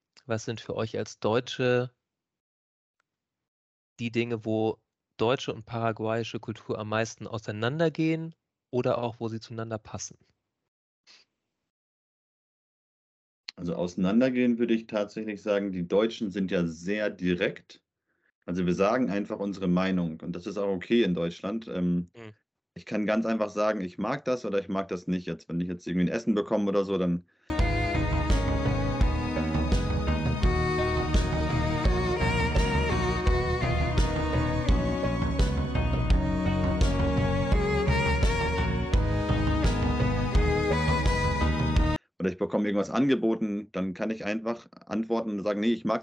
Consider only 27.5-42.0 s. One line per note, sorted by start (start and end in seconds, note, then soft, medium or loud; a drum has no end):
27.50 27.61 D#4 medium
27.58 27.84 G#1 medium
27.58 29.36 G#2 medium
27.58 30.40 B3 medium
27.58 27.97 F4 medium
27.58 28.30 B4 medium
27.58 36.06 D#5 medium
27.58 30.40 G#5 medium
27.58 33.22 D#6 medium
27.58 kick medium
27.58 floor tom medium
27.94 28.19 G#1 medium
27.94 30.07 D#4 medium
27.94 28.33 D#4 medium
27.94 floor tom medium
27.94 mid tom medium
28.12 floor tom medium
28.29 28.55 G#1 medium
28.29 29.71 G#3 medium
28.29 29.03 C#4 medium
28.29 28.65 A#4 medium
28.29 kick medium
28.29 snare medium
28.48 floor tom medium
28.65 28.91 G#1 medium
28.65 29.35 B3 medium
28.65 29.37 B4 medium
28.65 mid tom medium
29.01 29.26 D#1 medium
29.01 30.43 D#3 medium
29.01 29.73 B3 medium
29.01 kick medium
29.01 floor tom medium
29.36 29.61 D#2 medium
29.36 30.43 B3 medium
29.36 29.72 C#5 medium
29.54 floor tom medium
29.72 29.97 F#1 medium
29.72 30.43 G#3 medium
29.72 30.43 B4 medium
29.72 kick loud
29.72 snare medium
29.90 floor tom medium
30.07 30.32 D#2 medium
30.07 30.78 D#4 medium
30.07 floor tom medium
30.26 mid tom medium
30.42 30.68 D#1 medium
30.42 32.20 D#2 medium
30.42 31.10 F#4 medium
30.42 33.24 A#4 medium
30.42 33.25 F#5 medium
30.42 kick loud
30.42 floor tom medium
30.78 31.03 D#1 medium
30.78 32.56 D#4 medium
30.78 31.49 D#5 medium
30.97 floor tom medium
31.12 31.39 D#1 medium
31.12 32.56 F#3 medium
31.12 31.85 D#4 medium
31.12 kick medium
31.12 snare medium
31.32 floor tom medium
31.49 31.74 D#1 medium
31.49 32.19 A#3 medium
31.49 mid tom medium
31.84 32.10 A#1 medium
31.84 33.27 D#3 medium
31.84 32.18 F#4 medium
31.84 32.54 C#5 medium
31.84 kick loud
31.84 floor tom medium
32.19 32.45 A#1 medium
32.19 33.27 A#3 medium
32.19 32.53 A#4 medium
32.19 floor tom medium
32.19 mid tom medium
32.39 floor tom medium
32.54 32.81 C#2 medium
32.54 33.98 F#3 medium
32.54 32.91 A#4 medium
32.54 33.27 C#5 medium
32.54 kick medium
32.54 snare medium
32.75 floor tom medium
32.89 33.16 A#1 medium
32.89 33.27 D#4 medium
32.89 33.24 F#4 medium
32.89 floor tom medium
33.25 33.52 D#1 medium
33.25 35.05 B2 medium
33.25 36.08 B3 medium
33.25 33.62 F#4 medium
33.25 33.97 B4 medium
33.25 36.08 C#6 medium
33.25 kick medium
33.25 floor tom medium
33.61 33.87 D#1 medium
33.61 35.40 D#4 medium
33.61 33.95 F4 medium
33.61 floor tom medium
33.61 mid tom medium
33.81 floor tom medium
33.96 34.23 D#1 medium
33.96 35.38 B3 medium
33.96 34.69 D#4 medium
33.96 34.33 A#4 medium
33.96 kick medium
33.96 snare medium
34.16 floor tom medium
34.33 34.58 D#1 medium
34.33 35.03 C#4 medium
34.33 35.04 B4 medium
34.33 mid tom medium
34.68 34.94 A#1 medium
34.68 36.10 F#3 medium
34.68 35.39 C#4 medium
34.68 kick loud
34.68 floor tom medium
35.03 35.29 A#1 medium
35.03 36.10 C#4 medium
35.03 35.39 C#5 medium
35.22 floor tom medium
35.39 35.64 C#2 medium
35.39 36.10 B3 medium
35.39 36.10 B4 medium
35.39 kick medium
35.39 snare medium
35.57 floor tom medium
35.75 36.11 A#1 medium
35.75 36.10 D#4 medium
35.75 floor tom medium
35.93 mid tom medium
36.10 36.35 F#1 medium
36.10 37.88 F#2 medium
36.10 36.77 D#4 medium
36.10 38.91 A#4 medium
36.10 38.91 C#5 medium
36.10 38.91 C#6 medium
36.10 kick loud
36.10 floor tom medium
36.45 36.71 F#1 medium
36.45 38.23 F#4 medium
36.45 37.16 D#5 medium
36.64 floor tom medium
36.81 37.06 F#1 medium
36.81 38.21 A#3 medium
36.81 37.54 C#4 medium
36.81 kick loud
36.81 snare medium
36.99 floor tom medium
37.16 37.41 F#1 medium
37.16 37.86 C#4 medium
37.16 mid tom medium
37.52 37.77 C#2 medium
37.52 38.93 F#3 medium
37.52 37.88 G#4 loud
37.52 38.21 C#5 medium
37.52 kick medium
37.52 floor tom medium
37.87 38.12 C#2 medium
37.87 38.93 C#4 medium
37.87 38.21 A#4 medium
37.87 floor tom medium
37.87 mid tom medium
38.06 floor tom medium
38.22 38.48 D#1 medium
38.22 38.93 A#3 medium
38.22 38.56 A#4 medium
38.22 38.94 C#5 medium
38.22 kick loud
38.22 snare medium
38.41 floor tom medium
38.58 38.83 A#1 medium
38.58 38.93 F#4 medium
38.58 floor tom medium
38.93 39.18 G#1 medium
38.93 40.70 G#2 medium
38.93 41.73 B3 medium
38.93 39.66 D#4 medium
38.93 39.64 B4 medium
38.93 41.73 D#5 medium
38.93 41.73 G#5 medium
38.93 41.96 D#6 medium
38.93 kick loud
38.93 floor tom medium
39.29 39.54 G#1 medium
39.29 41.40 D#4 medium
39.29 floor tom medium
39.29 mid tom medium
39.47 floor tom medium
39.64 39.89 G#1 medium
39.64 41.04 G#3 medium
39.64 40.35 B3 medium
39.64 40.00 A#4 medium
39.64 kick medium
39.64 snare medium
39.82 floor tom medium
40.00 40.25 G#1 medium
40.00 40.70 B3 medium
40.00 40.70 B4 medium
40.00 mid tom medium
40.35 40.60 D#1 medium
40.35 41.76 D#3 medium
40.35 40.73 G#4 medium
40.35 kick medium
40.35 floor tom medium
40.70 40.95 D#2 medium
40.70 41.77 B3 medium
40.70 41.06 B4 medium
40.70 41.06 C#5 medium
40.88 floor tom medium
41.06 41.30 F#1 medium
41.06 41.76 G#3 medium
41.06 41.76 B4 medium
41.06 41.39 B4 medium
41.06 kick loud
41.06 snare medium
41.24 floor tom medium
41.41 41.78 D#2 medium
41.41 41.96 D#4 medium
41.41 floor tom medium
41.59 mid tom medium
41.76 41.96 D#1 medium
41.76 41.96 D#2 medium
41.76 41.96 D#4 loud
41.76 41.96 A#4 medium
41.76 41.96 D#5 medium
41.76 41.96 A#5 medium
41.76 kick loud
41.76 floor tom medium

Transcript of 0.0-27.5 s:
was sind für euch als Deutsche die Dinge, wo deutsche und paraguayische Kultur am meisten auseinandergehen oder auch, wo sie zueinander passen? Also auseinandergehen würde ich tatsächlich sagen, die Deutschen sind ja sehr direkt. Also wir sagen einfach unsere Meinung und das ist auch okay in Deutschland. Ähm, Mhm. Ich kann ganz einfach sagen, ich mag das oder ich mag das nicht. Jetzt, wenn ich jetzt irgendwie ein Essen bekomme oder so, dann